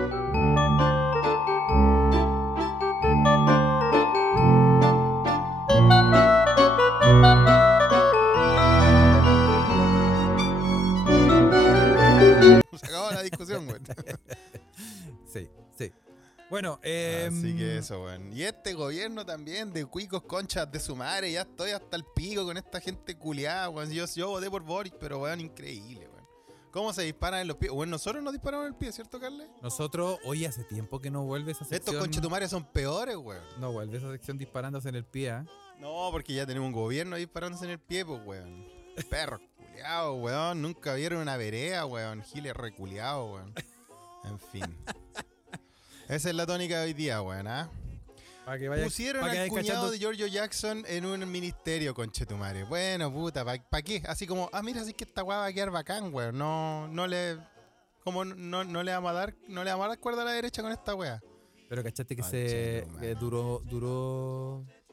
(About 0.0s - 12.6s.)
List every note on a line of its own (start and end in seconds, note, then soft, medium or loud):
0.11 0.35 G4 medium
0.11 0.33 G5 medium
0.11 0.18 E6 soft
0.33 0.71 D2 medium
0.33 0.72 D2 medium
0.33 0.56 A4 medium
0.33 0.55 A5 medium
0.56 0.66 D5 medium
0.56 0.78 D6 medium
0.78 0.87 D4 medium
0.78 0.86 F4 medium
0.78 1.12 C5 medium
0.78 0.88 A5 medium
0.78 1.10 C6 medium
1.13 1.20 A#4 medium
1.13 1.23 A#5 medium
1.23 1.31 D4 medium
1.23 1.31 F4 medium
1.23 1.35 A4 medium
1.23 1.32 A5 medium
1.23 1.45 A5 medium
1.47 1.58 G4 medium
1.47 1.68 G5 medium
1.68 2.06 C#2 medium
1.68 2.57 A4 medium
1.68 2.54 A5 medium
2.12 2.21 E4 medium
2.12 2.20 G4 medium
2.12 2.21 A5 medium
2.57 2.66 E4 medium
2.57 2.65 G4 medium
2.57 2.67 A5 medium
2.81 2.91 G4 medium
2.81 3.01 G5 medium
3.02 3.40 D2 medium
3.02 3.13 A4 medium
3.02 3.23 A5 medium
3.25 3.35 D5 loud
3.25 3.46 D6 medium
3.47 3.55 D4 medium
3.47 3.55 F4 medium
3.47 3.83 C5 medium
3.47 3.56 A5 medium
3.47 3.78 C6 medium
3.81 3.92 A#4 medium
3.81 3.91 A#5 medium
3.92 4.00 D4 medium
3.92 4.01 F4 medium
3.92 4.02 A4 medium
3.92 4.13 A5 medium
3.92 4.01 A5 medium
4.14 4.38 G4 medium
4.14 4.35 G5 medium
4.36 4.73 F1 medium
4.36 4.73 F2 medium
4.36 5.25 A4 loud
4.36 5.22 A5 medium
4.81 4.89 D4 medium
4.81 4.89 F4 medium
4.81 4.90 A5 medium
5.25 5.33 D4 medium
5.25 5.33 F4 medium
5.25 5.34 A5 medium
5.69 6.06 A#1 medium
5.69 6.07 A#2 medium
5.69 5.79 C#5 loud
5.69 5.90 C#6 loud
5.90 6.01 F#5 loud
5.90 6.12 F#6 loud
6.12 6.22 C#4 medium
6.12 6.22 F#4 medium
6.12 6.46 E5 loud
6.12 6.23 F#5 medium
6.12 6.45 E6 medium
6.47 6.52 D5 loud
6.47 6.57 D6 medium
6.57 6.66 C#4 medium
6.57 6.66 F#4 medium
6.57 6.67 C#5 loud
6.57 6.65 F#5 medium
6.57 6.79 C#6 medium
6.78 6.89 B4 loud
6.78 7.01 B5 medium
7.01 7.39 B1 medium
7.01 7.39 B2 medium
7.01 7.11 D5 loud
7.01 7.23 D6 loud
7.23 7.33 F#5 loud
7.23 7.45 F#6 loud
7.46 7.54 B3 medium
7.46 7.56 F#4 medium
7.46 7.79 E5 loud
7.46 7.55 F#5 medium
7.46 7.78 E6 loud
7.80 7.85 D5 loud
7.80 7.90 D6 medium
7.90 7.98 B3 medium
7.90 7.99 F#4 medium
7.90 8.14 C#5 loud
7.90 7.99 F#5 medium
7.90 8.11 C#6 medium
8.13 8.38 A4 loud
8.13 8.34 A5 medium
8.34 9.66 E1 medium
8.34 9.66 E2 medium
8.34 9.21 B3 medium
8.34 9.21 E4 medium
8.34 8.59 B4 medium
8.34 9.22 G5 medium
8.34 8.56 B5 medium
8.57 8.80 E5 loud
8.57 8.79 E6 medium
8.80 9.14 D5 loud
8.80 9.12 D6 medium
9.13 9.19 C#5 medium
9.13 9.24 C#6 medium
9.24 9.69 B3 medium
9.24 9.33 E4 medium
9.24 9.48 B4 medium
9.24 9.70 G5 medium
9.24 9.46 B5 medium
9.47 9.70 D4 medium
9.47 9.58 A4 medium
9.47 9.69 A5 medium
9.69 10.84 F#1 medium
9.69 10.84 F#2 medium
9.69 10.86 F#3 medium
9.69 10.86 C#4 medium
9.69 10.59 A#4 medium
9.69 10.12 F#5 medium
9.69 10.57 A#5 medium
10.15 10.23 A#5 medium
10.38 10.46 D6 medium
10.60 10.94 C#6 medium
10.96 11.00 B5 medium
11.06 11.46 B1 medium
11.06 11.46 B2 medium
11.06 12.61 F#3 medium
11.06 11.16 D4 medium
11.06 11.28 D4 medium
11.06 11.17 F#4 medium
11.06 12.37 B4 medium
11.06 11.27 D5 medium
11.06 11.28 D5 medium
11.06 11.17 D5 medium
11.06 12.37 D5 medium
11.06 11.27 D6 medium
11.17 11.29 B3 soft
11.17 11.28 D4 soft
11.29 11.39 D4 medium
11.29 11.51 E4 medium
11.29 11.40 F#4 medium
11.29 11.37 E5 medium
11.29 11.39 E5 medium
11.29 11.38 E5 medium
11.29 11.50 E6 medium
11.40 11.51 B3 medium
11.40 11.50 D4 medium
11.51 11.91 B1 medium
11.51 11.91 B2 medium
11.51 11.61 D4 medium
11.51 11.62 F#4 medium
11.51 11.74 F#4 medium
11.51 11.62 F#5 medium
11.51 11.74 F#5 medium
11.51 11.73 F#6 medium
11.62 11.74 B3 soft
11.62 11.73 D4 soft
11.73 11.84 D4 medium
11.73 11.85 F#4 medium
11.73 11.97 G4 medium
11.73 11.97 G5 medium
11.73 11.82 G5 medium
11.73 11.96 G5 medium
11.73 11.95 G6 medium
11.85 11.96 B3 soft
11.85 11.95 D4 soft
11.96 12.36 B1 medium
11.96 12.36 B2 medium
11.96 12.05 D4 medium
11.96 12.07 F#4 medium
11.96 12.07 A4 medium
11.96 12.20 A5 medium
11.96 12.18 A5 medium
11.96 12.19 A5 medium
11.96 12.18 A6 medium
12.07 12.18 B3 medium
12.07 12.17 D4 medium
12.18 12.27 D4 soft
12.18 12.29 F#4 medium
12.18 12.30 G4 medium
12.18 12.40 G5 medium
12.18 12.28 G5 medium
12.18 12.41 G5 medium
12.18 12.39 G6 medium
12.29 12.40 B3 medium
12.29 12.40 D4 medium
12.40 12.61 A#1 medium
12.40 12.61 A#2 medium
12.40 12.51 A#3 medium
12.40 12.51 F#4 medium
12.40 12.52 F#4 loud
12.40 12.61 C#5 medium
12.40 12.51 F#5 medium
12.40 12.61 F#5 medium
12.40 12.50 F#5 medium
12.40 12.61 F#6 medium
12.52 12.61 C#4 medium
12.52 12.61 A#4 medium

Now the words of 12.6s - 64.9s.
se acabó la discusión, weón. sí, sí. Bueno, eh, Así que eso, weón. Y este gobierno también de cuicos conchas de su madre, ya estoy hasta el pico con esta gente culiada, weón. Yo, yo voté por Boris, pero weón, increíble, weón. ¿Cómo se disparan en los pies? Bueno, nosotros nos disparamos en el pie, ¿cierto, Carles? Nosotros, hoy hace tiempo que no vuelve esa sección. Estos conchetumares son peores, weón. No vuelve esa sección disparándose en el pie, ¿ah? No, porque ya tenemos un gobierno disparándose en el pie, pues, weón. Perros culiados, weón. Nunca vieron una vereda, weón. Giles reculeados, weón. En fin. Esa es la tónica de hoy día, weón, ¿ah? Para que vaya Pusieron para que al cuñado cachando- de Giorgio Jackson en un ministerio, conchetumare. Bueno, puta, ¿para qué? Así como, ah, mira, así que esta weá va a quedar bacán, weón. No, no le. Como no, no le vamos a dar, no le vamos a dar cuerda a la derecha con esta weá. Pero cachaste que se que duró, duró,